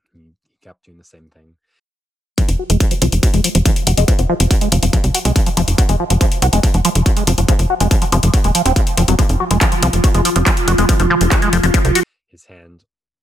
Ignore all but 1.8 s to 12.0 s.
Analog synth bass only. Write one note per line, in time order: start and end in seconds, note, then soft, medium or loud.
2.49 2.55 F1 medium
2.70 2.77 F1 medium
3.02 3.09 C2 medium
3.12 3.19 F1 medium
3.34 3.41 F1 medium
3.55 3.62 F1 medium
3.87 3.94 F1 medium
3.97 4.04 F1 medium
4.19 4.26 F1 medium
4.40 4.47 F1 medium
4.72 4.79 F1 loud
4.83 4.90 F1 medium
5.04 5.11 C2 medium
5.25 5.32 C2 medium
5.57 5.64 F1 medium
5.68 5.75 F1 medium
5.89 5.96 F1 medium
6.10 6.17 F1 medium
6.42 6.49 C2 loud
6.53 6.60 F1 medium
6.74 6.81 F1 medium
6.95 7.02 F1 medium
7.27 7.34 F1 medium
7.38 7.45 F1 medium
7.59 7.66 F1 medium
7.80 7.87 F1 medium
8.12 8.19 F1 loud
8.23 8.30 F1 medium
8.44 8.51 D#1 medium
8.66 8.72 D#1 medium
8.97 9.04 F1 medium
9.08 9.15 F1 medium
9.29 9.36 F1 medium
9.51 9.58 F1 medium
9.83 9.89 C2 loud
9.93 10.00 F1 medium
10.14 10.21 F1 medium
10.36 10.43 F1 medium
10.68 10.75 F1 loud
10.78 10.85 F1 medium
11.00 11.07 F1 medium
11.21 11.28 F1 medium
11.53 11.60 F1 loud
11.63 11.70 F1 medium
11.85 11.92 C2 medium